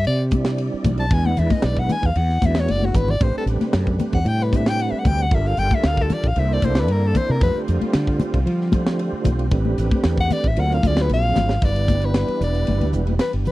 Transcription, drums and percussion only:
0.05 ride
0.31 kick, hi-hat pedal, ride, high conga
0.45 snare, ride
0.58 ride
0.84 kick, hi-hat pedal, ride, high conga, low conga
0.97 ride
1.10 kick, ride, low conga
1.26 high conga
1.37 hi-hat pedal, ride, low conga
1.50 kick, snare, ride, high conga
1.62 snare, ride
1.77 kick
1.89 hi-hat pedal, ride, high conga, low conga
2.03 kick
2.15 ride
2.29 snare
2.42 kick, hi-hat pedal, ride, high conga
2.55 snare, ride, high conga
2.68 ride, high conga
2.82 high conga
2.94 kick, hi-hat pedal, ride, low conga
3.08 low conga
3.21 kick, ride, low conga
3.47 hi-hat pedal, ride
3.61 snare, ride, high conga
3.73 snare, ride
3.87 kick
3.99 hi-hat pedal, ride, high conga, low conga
4.12 kick, ride
4.26 ride
4.40 snare
4.53 kick, hi-hat pedal, ride, high conga
4.66 snare, ride
4.79 ride
5.05 kick, hi-hat pedal, ride, high conga, low conga
5.18 ride
5.31 kick, ride, low conga
5.45 snare
5.57 hi-hat pedal, ride
5.70 kick, ride, high conga
5.84 snare, ride
5.97 kick
6.10 snare, hi-hat pedal, ride, high conga, low conga
6.24 kick
6.36 ride
6.62 kick, hi-hat pedal, ride, high conga
6.75 snare, ride
6.88 ride
7.15 kick, hi-hat pedal, ride, high conga, low conga
7.41 kick, ride, low conga
7.68 hi-hat pedal, ride
7.81 ride, high conga
7.93 snare, ride
8.07 kick
8.20 hi-hat pedal, ride, high conga, low conga
8.34 kick, ride
8.47 ride
8.61 snare
8.72 kick, hi-hat pedal, ride, high conga
8.86 snare, ride
8.99 ride
9.24 kick, hi-hat pedal, ride, high conga, low conga
9.39 ride
9.51 kick, ride, low conga
9.65 high conga
9.78 hi-hat pedal, ride
9.91 kick, ride, high conga
10.04 snare, ride
10.17 kick
10.30 snare, hi-hat pedal, ride, high conga, low conga
10.44 kick
10.56 ride
10.71 snare
10.83 kick, hi-hat pedal, ride, high conga
10.97 snare, ride
11.09 ride
11.36 snare, hi-hat pedal, high conga, low conga
11.49 snare
11.62 kick, ride
11.76 ride
11.88 kick, snare, hi-hat pedal, high conga
12.02 ride
12.14 snare, ride
12.28 ride
12.41 snare, hi-hat pedal, low conga
12.54 snare, ride
12.67 ride, high conga
12.81 ride, high conga
12.93 hi-hat pedal
13.07 ride, high conga
13.19 snare, ride
13.33 snare, ride
13.45 hi-hat pedal, low conga

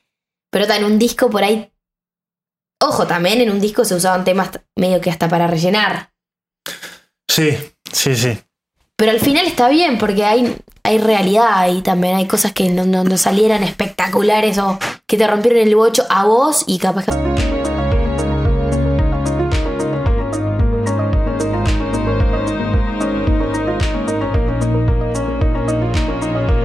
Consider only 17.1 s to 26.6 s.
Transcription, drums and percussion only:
17.11 shaker
17.38 kick, clap
17.65 shaker
17.92 kick
18.19 shaker
18.45 kick
18.72 shaker
18.99 kick
19.26 shaker
19.52 kick, clap
19.80 shaker
20.06 kick
20.33 shaker
20.60 kick
20.87 shaker
21.13 kick
21.40 shaker
21.67 kick, clap
21.94 shaker
22.20 kick
22.47 shaker
22.74 kick
23.01 shaker
23.27 kick
23.54 shaker
23.81 kick, clap
24.08 shaker
24.34 kick
24.62 shaker
24.88 kick
25.15 shaker
25.41 kick
25.69 shaker
25.95 kick, clap
26.22 shaker
26.49 kick

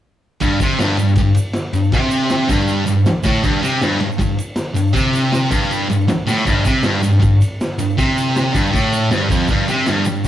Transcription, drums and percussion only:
0.40 kick, ride, shaker
0.60 kick, ride, shaker
0.79 snare, ride, shaker
0.97 ride, shaker
1.08 shaker
1.16 kick, ride, shaker
1.35 ride, shaker
1.53 snare, ride, shaker
1.73 ride, shaker
1.84 shaker
1.92 kick, ride, shaker
2.11 ride, shaker
2.30 snare, ride, shaker
2.49 kick, ride, shaker
2.60 shaker
2.68 ride, shaker
2.87 ride, shaker
3.06 snare, ride, shaker
3.23 kick, ride, shaker
3.34 shaker
3.44 kick, ride, shaker
3.63 ride, shaker
3.81 snare, ride, shaker
4.00 ride
4.12 shaker
4.19 kick, ride, shaker
4.38 ride, shaker
4.56 snare, ride, shaker
4.76 ride, shaker
4.87 shaker
4.94 kick, ride, shaker
5.13 ride, shaker
5.32 snare, ride, shaker
5.51 kick, ride, shaker
5.63 shaker
5.71 ride, shaker
5.90 ride, shaker
6.01 shaker
6.08 snare, ride, shaker
6.28 snare, shaker
6.37 shaker
6.46 kick, crash, shaker
6.65 kick, ride, shaker
6.83 snare, ride, shaker
7.03 ride, shaker
7.22 kick, ride, shaker
7.42 ride, shaker
7.61 snare, ride, shaker
7.79 ride, shaker
7.90 shaker
7.98 kick, ride, shaker
8.18 ride, shaker
8.36 snare, ride, shaker
8.55 kick, ride, shaker
8.66 shaker
8.73 kick, ride, shaker
8.92 ride, shaker
9.11 snare, ride, shaker
9.30 kick, ride, shaker
9.40 shaker
9.48 kick, ride, shaker
9.68 ride, shaker
9.86 snare, ride, shaker
10.05 ride, shaker
10.25 kick, ride, shaker

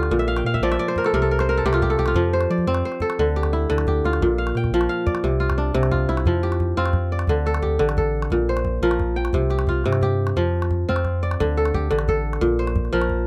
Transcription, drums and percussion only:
0.03 calabash click
0.11 calabash thump
0.37 calabash click
0.54 calabash thump
0.72 calabash click
0.88 calabash click
0.96 calabash thump
1.05 calabash click
1.39 calabash thump, calabash click
1.73 calabash click
1.82 calabash thump
1.98 calabash click
2.06 calabash click
2.14 calabash thump
2.41 calabash click
2.58 calabash thump
2.75 calabash click
2.92 calabash click
3.00 calabash thump
3.10 calabash click
3.43 calabash thump, calabash click
3.78 calabash click
3.87 calabash thump
4.05 calabash click
4.13 calabash click
4.22 calabash thump, calabash click
4.47 calabash click
4.55 calabash click
4.64 calabash thump, calabash click
4.81 calabash click
5.07 calabash thump
5.15 calabash click
5.50 calabash thump, calabash click
5.83 calabash click
5.92 calabash thump, calabash click
6.09 calabash click
6.17 calabash click
6.26 calabash thump
6.52 calabash click
6.60 calabash thump
6.86 calabash click
6.93 calabash thump, calabash click
7.19 calabash click
7.27 calabash thump
7.46 calabash click
7.54 calabash click
7.62 calabash thump
7.80 calabash click
7.89 calabash click
7.97 calabash thump
8.22 calabash click
8.30 calabash thump
8.57 calabash click
8.65 calabash thump
8.91 calabash click
8.99 calabash thump, calabash click
9.25 calabash click
9.33 calabash thump
9.50 calabash click
9.59 calabash click
9.67 calabash thump
9.84 calabash click
9.93 calabash click
10.01 calabash thump
10.27 calabash click
10.36 calabash thump
10.62 calabash click
10.71 calabash thump
10.96 calabash click
11.05 calabash thump, calabash click
11.31 calabash click
11.40 calabash thump
11.58 calabash click
11.65 calabash click
11.74 calabash thump
11.91 calabash click
11.99 calabash click
12.08 calabash thump
12.33 calabash click
12.42 calabash thump
12.67 calabash click
12.76 calabash thump
12.85 calabash click
13.02 calabash click
13.09 calabash thump

